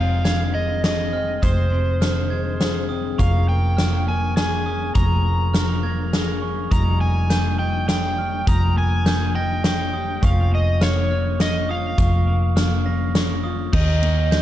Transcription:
Already playing: F1 F2 C3 G#3 C4 D#4 F4 C5 F5 F6
0.24 D#3 G#6, snare, closed hi-hat
0.53 G#3 D#5 G#6
0.83 G#4 D#5, snare, closed hi-hat
1.13 C4 F6
1.42 F1 F2 C5 D#6, kick, closed hi-hat
1.72 C3
2.01 D#3 F6, snare, closed hi-hat
2.30 G#3 G#6
2.61 G#4, snare, closed hi-hat
2.89 C4 D#6
3.18 F1 F3 A#3 C#4 A#4 F5 C#6, kick, closed hi-hat
3.48 A#3 G5
3.77 F3 F6, snare, closed hi-hat
4.07 A#3 G#5 F6
4.37 G#4 G#5, snare, closed hi-hat
4.66 C#4 D#6
4.95 F1 F3 A#5 C#6, kick, closed hi-hat
5.24 A#3
5.54 F3 F6, snare, closed hi-hat
5.83 A#3 G#6
6.13 G#4, snare, closed hi-hat
6.42 C#4 C#6
6.71 F1 F3 G3 D#4 A#5 D#6, kick, closed hi-hat
7.00 A#3 G#5
7.30 A#3 G6, snare, closed hi-hat
7.59 D#4 G5 G6
7.89 C#5 G5, snare, closed hi-hat
8.18 F6
8.47 F1 F3 A#5 D#6, kick, closed hi-hat
8.76 A#3 G#5
9.05 A#3 G6, snare, closed hi-hat
9.35 D#4 G5 A#6
9.64 C#5 G5, snare, closed hi-hat
9.93 G4 D#6
10.22 F1 F3 C#4 F4 F5 C#6, kick, closed hi-hat
10.52 A#3 D#5
10.81 A#3 C#5 F6, snare, closed hi-hat
11.11 C#4 F6
11.40 C#5 D#5, snare, closed hi-hat
11.69 F4 F5 D#6
11.98 F1 F3 C#6, kick, closed hi-hat
12.27 A#3
12.56 A#3 F6, snare, closed hi-hat
12.85 C#4 A#6
13.15 C#5, snare, closed hi-hat
13.44 F4 D#6
13.72 D#2 D#3 D#4 G4 A#4 D#5 G6, kick, crash
14.02 A#3, ride
14.31 G3 G6, snare, ride

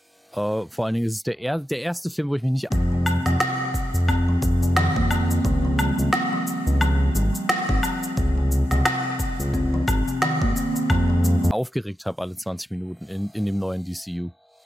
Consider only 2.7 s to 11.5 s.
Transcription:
2.72 F2, kick, shaker
2.92 C3
3.06 low woodblock, shaker
3.26 F2 C3, snare, shaker
3.40 snare, shaker
3.74 kick, shaker
3.94 F2, shaker
4.08 C4, kick, low woodblock, shaker
4.28 F3
4.42 F2, kick, shaker
4.62 C3, shaker
4.76 D#3, snare, shaker
4.96 F2 A#3, kick
5.11 C4, low woodblock, shaker
5.31 shaker
5.45 C#2 F3, kick, shaker
5.65 F3
5.79 G3, low woodblock, shaker
5.98 C#2, shaker
6.13 snare, shaker
6.33 F3
6.47 shaker
6.67 C#2, shaker
6.81 F3, low woodblock, shaker
7.15 G#1 G3, shaker
7.35 shaker
7.49 snare, shaker
7.69 G#1 C4, kick
7.83 F3, low woodblock, shaker
8.03 shaker
8.17 C#2, kick, shaker
8.38 C3
8.52 shaker
8.71 C#2 C3, snare, shaker
8.85 snare, low woodblock, shaker
9.20 kick, shaker
9.39 C#2, shaker
9.54 C4, kick, shaker
9.74 F3
9.88 G#1, kick, low woodblock, shaker
10.08 C3, shaker
10.22 D#3, snare, shaker
10.42 G#1 A#3, kick
10.56 C4, shaker
10.76 shaker
10.90 F2 F3, kick, low woodblock, shaker
11.10 F3
11.24 G3, shaker
11.44 F2, shaker

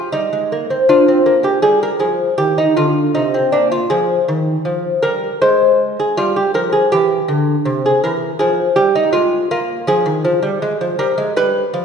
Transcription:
Already playing: F4
0.12 G3 D#4
0.33 G#3
0.52 A#3
0.70 C4
0.89 D4 F4
1.08 C4
1.26 A#3
1.43 G#3 G4
1.62 G3 G#4
1.83 A#4
2.00 F3 G#4
2.38 D#3 G4
2.58 D#4
2.77 D3 F4
3.15 C3 D#4
3.34 C4
3.52 A#2 D4
3.72 F4
3.90 F3 G#4
4.28 D#3
4.65 F3
5.02 G3 A#4
5.42 G#3 C5
6.00 G#4
6.17 G3 F4
6.36 G4
6.54 F3 A#4
6.72 G#4
6.92 E3 G4
7.28 D3
7.65 C3
7.86 G#4
8.04 E3 A#4
8.39 F3 G#4
8.76 G3 G4
8.95 D#4
9.13 G#3 F4
9.51 A#3 F4
9.87 F3 G#4
10.06 D#3
10.25 F3
10.43 G3
10.62 G#3
10.81 F3
10.99 G3 A#4
11.18 G#3
11.36 G3 B4
11.74 F3

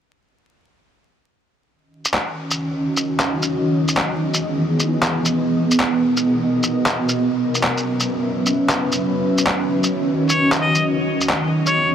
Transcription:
1.68 D#3 C#4 F#4 D#5
2.05 shaker
2.14 clap
2.51 shaker
2.97 shaker
3.20 clap, shaker
3.42 shaker
3.52 E3 B3 G#4
3.88 shaker
3.97 clap
4.34 shaker
4.80 shaker
5.03 clap, shaker
5.25 shaker
5.34 B2 A#4 D#5
5.71 shaker
5.80 clap
6.17 shaker
6.63 shaker
6.86 clap, shaker
7.09 shaker
7.18 F#3 C#4 B4 E5
7.55 shaker
7.64 clap
7.77 shaker
8.00 shaker
8.46 shaker
8.69 clap, shaker
8.92 shaker
9.00 D#3 F#4 D#5
9.38 shaker
9.47 clap
9.84 shaker
10.29 C#5, shaker
10.52 clap, shaker
10.61 D#5
10.75 shaker
10.85 E3 B3 G#4
11.21 shaker
11.30 clap
11.66 C#5, shaker

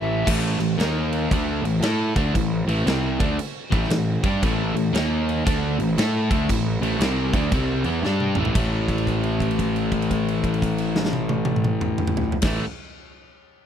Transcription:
Already playing: A1 A2 E3 A3 E5
0.25 A1 A2 E3 A3, kick, crash
0.58 A1 A2 E3, crash
0.78 D#2 D#3 A#3 D#4, snare, crash
1.12 crash
1.31 D2 D3 A3 D4, kick, crash
1.62 A1 A2 E3, crash
1.81 A2 A3 E4 A4, snare, crash
2.15 D2 D3 A3 D4, kick, crash
2.34 A1 A2 E3, kick, crash
2.66 A1 A2 E3 A3, crash
2.85 C2 C3 G3 C4, snare, crash
3.19 D2 D3 A3 D4, kick, crash
3.39 crash
3.71 A1 A2 E3 A3, kick, crash
3.83 snare
3.89 A1 A2 E3, snare, crash
4.23 G2 G3 D4 G4, kick, crash
4.41 A1 A2 E3 A3, kick, crash
4.74 A1 A2 E3, crash
4.93 D#2 D#3 A#3 D#4, snare, crash
5.29 crash
5.45 D2 D3 A3 D4, kick, crash
5.79 A1 A2 E3, crash
5.97 A2 A3 E4 A4, snare, crash
6.29 D2 D3 A3 D4, kick, crash
6.49 A1 A2 E3, kick, crash
6.81 A1 A2 E3 A3, crash
6.99 C2 C3 G3 C4, snare, crash
7.33 D2 D3 A3 D4, kick, crash
7.51 C2 C3 G3 C4, kick, crash
7.84 E2 E3 B3 E4, crash
8.02 G2 G3 D4 G4, snare
8.20 high tom
8.35 A1 A2 E3 A3, mid tom
8.45 floor tom
8.54 A1 A2 E3 A3, kick, crash
8.88 kick, crash
8.98 crash
9.07 kick, crash
9.23 crash
9.40 kick, crash
9.51 crash
9.59 kick, crash
9.76 crash
9.92 kick, crash
10.02 crash
10.11 kick, crash
10.28 crash
10.44 kick, crash
10.54 crash
10.62 kick, crash
10.78 crash
10.96 snare
11.05 snare
11.13 high tom
11.29 high tom
11.45 high tom
11.56 mid tom
11.64 mid tom
11.81 mid tom
11.98 mid tom
12.07 mid tom
12.17 floor tom
12.32 floor tom
12.42 A1 A2 E3, kick, snare, crash
12.46 A3

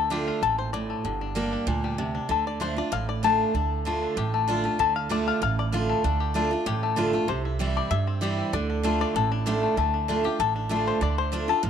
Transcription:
Already playing: D2 A4
0.10 D3 A3 D4 F4 G4
0.28 F4
0.42 A1 A#2 A4
0.58 C5
0.73 A2 D5
0.90 A3
1.04 G1 G2 D3
1.21 D4
1.35 G3 A#3 D4 G4
1.53 D4
1.67 D2 A#2 D4
1.84 G3
1.98 C3 D4
2.15 D4
2.29 D2 D3 A4
2.47 D5
2.60 D3 A3 D4 F4 C5
2.76 D4 F4 D5
2.92 A1 A2 F5
3.09 D5
3.23 D3 A3 D4 F4 A4
3.40 D4
3.54 D2 D3 D4
3.85 D3 A3 D4 F4
4.02 D4
4.17 A1 A2 G4
4.34 A3
4.48 D3 A3 D4 F4
4.64 A3 D4 F4
4.79 D2 D3 A4
4.96 F5
5.09 D3 A3 D4 F4 D5
5.28 F5
5.41 A1 A2 F5
5.59 D5
5.72 D3 A3 D4 F4
5.89 A3
6.04 D2 D3 D4
6.20 G4
6.34 D3 A3 D4 F4
6.51 D4 F4
6.66 A1 A2 G4
6.83 A3
6.96 D3 A3 D4 F4
7.13 A3 D4 F4
7.28 C2 C3 C5
7.45 E4
7.59 E3 G3 C4 E4
7.77 D5
7.91 G2 E5
8.07 C4
8.21 E3 G3 C4 E4 G4
8.38 G3
8.53 D2 D3 D5
8.70 D4
8.83 D3 A3 D4 F4
9.01 D5
9.15 A1 A2 A4
9.32 D4
9.46 D3 A3 D4 F4 G4
9.63 A3
9.77 D2 D3 A3
9.94 D4
10.08 D3 A3 D4 F4
10.24 D4 F4 G4
10.39 A1 A2 A4
10.56 D4
10.69 D3 A3 D4 F4
10.87 C5
11.01 D2 D3 D5
11.18 C5
11.32 D3 A3 D4 F4
11.48 D4 F4 A4
11.63 A1 A2 F4

